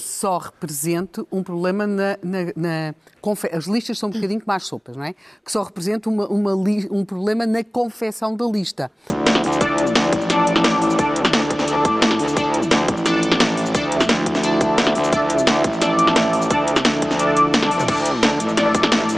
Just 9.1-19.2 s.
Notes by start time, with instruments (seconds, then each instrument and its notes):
Already playing: fm bass D2, ambient pad F3 E4 D5
9.27 snare, closed hi-hat, shaker
9.35 snare
9.44 fm bass D2, open hi-hat, shaker
9.52 shaker
9.61 wobble bass D2, synth stab D4 A4 D5, kick, closed hi-hat, shaker
9.78 closed hi-hat, shaker
9.87 shaker
9.95 fm bass D2, snare, closed hi-hat, shaker
10.13 fm bass A1, kick, closed hi-hat
10.21 shaker
10.30 synth stab D4 A4 D5, snare, closed hi-hat, shaker
10.47 closed hi-hat, shaker
10.56 snare
10.64 snare, closed hi-hat, shaker
10.82 open hi-hat, shaker
10.90 shaker
10.99 wobble bass D2, synth stab D4 A4 D5, kick, closed hi-hat, shaker
11.16 closed hi-hat, shaker
11.25 snare, shaker
11.33 wobble bass D2, snare, closed hi-hat, shaker
11.50 kick, closed hi-hat
11.59 snare, shaker
11.68 synth stab D4 A4 D5, closed hi-hat, shaker
11.85 wobble bass A1, kick, closed hi-hat, shaker
12.02 snare, closed hi-hat, shaker
12.11 snare
12.19 wobble bass D2, open hi-hat, shaker
12.28 shaker
12.37 wobble bass D2, synth stab D4 A4 D5, ambient pad E5, kick, closed hi-hat, shaker
12.54 closed hi-hat, shaker
12.63 shaker
12.71 fm bass D2, snare, closed hi-hat, shaker
12.88 fm bass A1, kick, closed hi-hat
12.97 shaker
13.06 synth stab D4 A4 D5, snare, closed hi-hat, shaker
13.23 closed hi-hat, shaker
13.32 snare
13.40 snare, closed hi-hat, shaker
13.57 open hi-hat, shaker
13.66 shaker
13.75 wobble bass D2, synth stab D4 A4 D5, kick, closed hi-hat, shaker
13.92 closed hi-hat, shaker
14.01 snare, shaker
14.09 fm bass D2, snare, closed hi-hat, shaker
14.26 kick, closed hi-hat
14.35 snare, shaker
14.44 synth stab D4 A4 D5, closed hi-hat, shaker
14.61 kick, closed hi-hat, shaker
14.78 snare, closed hi-hat, shaker
14.87 snare
14.95 fm bass D2, open hi-hat, shaker
15.04 shaker
15.13 wobble bass D2, synth stab D4 A4 D5, kick, closed hi-hat, shaker
15.30 closed hi-hat, shaker
15.38 shaker
15.47 fm bass D2, snare, closed hi-hat, shaker
15.64 fm bass A1, kick, closed hi-hat
15.73 shaker
15.82 synth stab D4 A4 D5, snare, closed hi-hat, shaker
15.99 closed hi-hat, shaker
16.07 snare
16.16 snare, closed hi-hat, shaker
16.33 open hi-hat, shaker
16.42 shaker
16.50 wobble bass D2, synth stab D4 A4 D5, kick, closed hi-hat, shaker
16.68 closed hi-hat, shaker
16.76 snare, shaker
16.85 wobble bass D2, snare, closed hi-hat, shaker
17.02 kick, closed hi-hat
17.11 snare, shaker
17.19 synth stab D4 A4 D5, closed hi-hat, shaker
17.37 closed hi-hat, shaker
17.54 snare, closed hi-hat, high tom, shaker
17.62 synth stab D4 A4 D5, snare, high tom
17.71 wobble bass F1, open hi-hat, shaker
17.80 mid tom, shaker
17.88 wobble bass D2, ambient pad F3 E4 D5, synth stab D4 A4 D5, kick, closed hi-hat, crash, ride
17.97 shaker
18.06 closed hi-hat, shaker
18.23 wobble bass D2, snare, closed hi-hat, ride
18.40 wobble bass A1, closed hi-hat, shaker
18.49 shaker
18.57 synth stab D4 A4 D5, snare, closed hi-hat, ride
18.75 kick, closed hi-hat, shaker
18.83 snare
18.92 snare, closed hi-hat, ride
19.09 open hi-hat, shaker